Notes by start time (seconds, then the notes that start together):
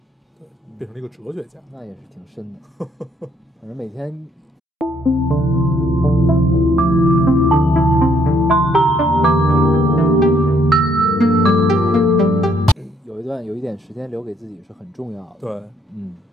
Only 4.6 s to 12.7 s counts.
4.81 D2 C3 F3 E4 A5
5.05 C4
5.30 D3 C6
6.04 D3
6.29 E4
6.78 D6
7.27 C4
7.51 D3 A5
7.76 E4
8.01 C4
8.26 D3
8.50 E4 C6
8.74 E2 D3 A#3 G4 A#5
8.99 D4
9.23 E3 D6
9.98 E3
10.22 G4
10.71 G2 F3 A#3 A4 E6
11.20 A#3
11.45 G3 D6
11.70 G4
11.94 A#3
12.19 G3
12.43 G4
12.68 D2 D3 C4 E4 F4 A5, cajon bass, downlifter